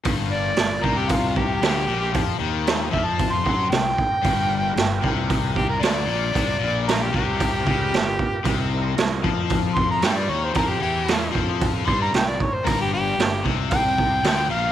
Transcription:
<<
  \new Staff \with { instrumentName = "Harmonica" } { \time 4/4 \key c \major \tempo 4 = 114 r8 d''4 ais'16 g'16 f'8 g'4.~ | g'8 r4 e''16 a''8 c'''8. g''4~ | g''2 r8 g'16 ais'16 d''4~ | d''4 ais'16 g'16 g'2~ g'8~ |
g'8 r2 c'''16 bes''16 g''16 d''16 cis''16 c''16 | ais'16 g'16 g'4 r4 c'''16 ais''16 g''16 d''16 cis''16 c''16 | ais'16 g'16 g'4 r8 g''4. f''8 | }
  \new Staff \with { instrumentName = "Tonewheel organ" } { \time 4/4 \key c \major \tuplet 3/2 { <c' fis' aes' b'>8 <b f' g' ais'>4~ } <b f' g' ais'>2. | <c' ees' g' bes'>1 | <f' g' ais' b'>1~ | <f' g' ais' b'>1 |
<c' dis' e' bes'>1 | <cis' e' g' ais'>1 | <b f' g' ais''>1 | }
  \new Staff \with { instrumentName = "Overdriven electric guitar" } { \clef bass \time 4/4 \key c \major g,4 g,8 c4. d8 ais,8 | f8 ees4 f4 fis8 c8 r8 | g,4 g,8 c4. d8 ais,8 | c8 ais,4 c4 cis8 g,8 r8 |
c4 c8 f4. g8 dis8 | f8 e4 f4 g8 cis8 r8 | g,4 g,8 c4. d8 ais,8 | }
  \new Staff \with { instrumentName = "Fingered electric bass" } { \clef bass \time 4/4 \key c \major g,,4 g,,8 c,4. d,8 ais,,8 | f,8 ees,4 f,4 fis,8 c,8 r8 | g,,4 g,,8 c,4. d,8 ais,,8 | c,8 ais,,4 c,4 cis,8 g,,8 r8 |
c,4 c,8 f,4. g,8 dis,8 | f,8 e,4 f,4 g,8 c,8 r8 | g,,4 g,,8 c,4. d,8 ais,,8 | }
  \new DrumStaff \with { instrumentName = "Drums" } \drummode { \time 4/4 <hho bd>4 <hho sn>8 bd8 <hho bd>8 bd8 <hho sn>4 | <hho bd>4 <hho sn>8 bd8 <hho bd>8 bd8 <hho sn>8 bd8 | <hho bd>4 <hho sn>8 bd8 <hho bd>8 bd8 <hho sn>4 | <hho bd>4 <hho sn>8 bd8 <hho bd>8 bd8 <hho sn>8 bd8 |
<hho bd>4 <hho sn>8 bd8 <hho bd>8 bd8 <hho sn>4 | <hho bd>4 <hho sn>8 bd8 <hho bd>8 bd8 <hho sn>8 bd8 | <hho bd>4 <hho sn>8 bd8 <hho bd>8 bd8 <hho sn>4 | }
>>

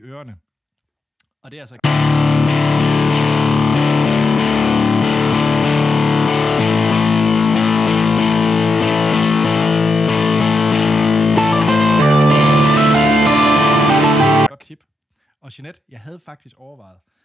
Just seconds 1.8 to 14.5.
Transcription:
<<
  \new Staff \with { instrumentName = "Lead electric guitar" } { \time 4/4 \key d \minor \tempo 4 = 95 r1 | r1 | r1 | r2. a'16 d''16 c''8 |
d''8 d''8. e''16 f''8 d''4 g'16 a'16 g'8 | }
  \new Staff \with { instrumentName = "Distorted electric guitar" } { \clef bass \time 4/4 \key d \minor r1 | r1 | r1 | r1 |
d,8 a,8 d8 a8 d8 a,8 d8 a8 | }
  \new Staff \with { instrumentName = "Overdriven electric guitar" } { \clef bass \time 4/4 \key d \minor <d, a, d>4 <d, a, d>8 <d, a, d>8 <d, a, d>4 <d, a, d>8 <d, a, d>8 | <d, a, d>4 <d, a, d>8 <d, a, d>8 <d, a, d>4 <d, a, d>8 <a, e a>8 | <a, e a>4 <a, e a>8 <a, e a>8 <a, e a>4 <a, e a>8 <a, e a>8 | <a, e a>4 <a, e a>8 <a, e a>8 <a, e a>4 <a, e a>8 <a, e a>8 |
d,8 f'8 a8 d8 f'8 d8 a8 a,8 | }
>>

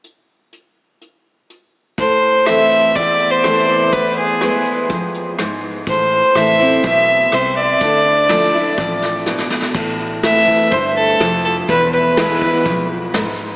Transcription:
<<
  \new Staff \with { instrumentName = "Fiddle" } { \time 4/4 \key a \minor \tempo 4 = 124 r1 | c''4 e''4 d''8. c''4~ c''16 | b'8 gis'4 r2 r8 | c''4 e''4 e''4 c''8 d''8~ |
d''2. r4 | r4 e''4 c''8 a'4 a'8 | b'8 b'2 r4. | }
  \new Staff \with { instrumentName = "Steel-string acoustic guitar" } { \clef bass \time 4/4 \key a \minor << { r1 | r4 <e a c' e'>4 r4 <e a c' e'>4 | r4 <e gis b e'>4 r2 | r4 <e a c' e'>8 <c' e'>8 r2 |
r4 <f a d' e'>8 <d' e'>8 r2 | r4 <e a c' e'>4 r2 | r4 <e gis b e'>4 r2 | } \\ { r1 | a,2 e,2 | e,2 f,4 gis,4 | a,2 b,4 c4 |
d2 f,4 b,4 | a,2 g,4 f,4 | e,2 f,4 gis,4 | } >> }
  \new Staff \with { instrumentName = "Fingered electric bass" } { \clef bass \time 4/4 \key a \minor r1 | r1 | r1 | a,,4 a,,4 b,,4 c,4 |
d,2 a,,2 | a,,2 g,,4 f,,4 | e,,2 b,,2 | }
  \new DrumStaff \with { instrumentName = "Drums" } \drummode { \time 4/4 hh4 hh4 hh4 hh4 | <hh bd>4 <hh ss>8 hh8 <hh bd>8 hh8 <hh ss>4 | <hh bd>4 <hh ss>8 hh8 <hh bd>8 hh8 <hh ss>4 | <hh bd>4 <hh ss>8 hh8 <hh bd>8 hh8 <hh ss>4 |
<hh bd>4 sn8 hh8 <bd sn>8 sn8 sn16 sn16 sn16 sn16 | <cymc bd>8 hh8 <hh sn>8 <hh bd>8 <hh bd>4 <hh sn>8 hh8 | <hh bd>8 hh8 <hh sn>8 <hh bd>8 <hh bd>4 <hh sn>8 hh8 | }
>>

